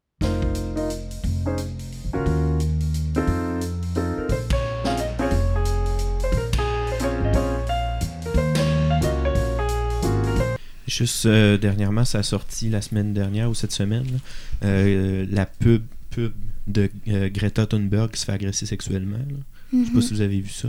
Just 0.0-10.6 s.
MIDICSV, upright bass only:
0, 0, Header, 1, 3, 480
1, 0, Start_track
1, 0, Key_signature, -5, "minor"
1, 0, Tempo, 340522
1, 296, Time_signature, 3, 2, 24, 8
1, 6535, Tempo, 337079
1, 14975, End_track
2, 0, Start_track
2, 0, Title_t, "Upright bass"
2, 0, Program_c, 0, 32
2, 296, Note_on_c, 0, 29, 72
2, 1684, Note_off_c, 0, 29, 0
2, 1750, Note_on_c, 0, 29, 75
2, 2811, Note_off_c, 0, 29, 0
2, 2883, Note_on_c, 0, 34, 52
2, 3023, Note_off_c, 0, 34, 0
2, 3036, Note_on_c, 0, 37, 61
2, 3179, Note_off_c, 0, 37, 0
2, 3189, Note_on_c, 0, 39, 73
2, 4569, Note_off_c, 0, 39, 0
2, 4610, Note_on_c, 0, 41, 76
2, 5815, Note_off_c, 0, 41, 0
2, 6048, Note_on_c, 0, 34, 83
2, 7437, Note_off_c, 0, 34, 0
2, 7504, Note_on_c, 0, 29, 80
2, 8887, Note_off_c, 0, 29, 0
2, 8934, Note_on_c, 0, 34, 89
2, 10140, Note_off_c, 0, 34, 0
2, 10191, Note_on_c, 0, 32, 63
2, 10364, Note_off_c, 0, 32, 0
2, 10380, Note_on_c, 0, 34, 83
2, 11284, Note_off_c, 0, 34, 0
2, 11343, Note_on_c, 0, 40, 77
2, 11789, Note_off_c, 0, 40, 0
2, 11813, Note_on_c, 0, 39, 87
2, 12720, Note_off_c, 0, 39, 0
2, 12771, Note_on_c, 0, 37, 79
2, 13221, Note_off_c, 0, 37, 0
2, 13249, Note_on_c, 0, 34, 81
2, 14157, Note_off_c, 0, 34, 0
2, 14209, Note_on_c, 0, 32, 72
2, 14659, Note_off_c, 0, 32, 0
2, 14685, Note_on_c, 0, 34, 89
2, 14975, Note_off_c, 0, 34, 0
2, 14975, End_track
3, 0, Start_track
3, 0, Title_t, "Muted upright bass strokes"
3, 5882, Note_on_c, 9, 29, 31
3, 6023, Note_off_c, 9, 29, 0
3, 14975, End_track
0, 0, End_of_file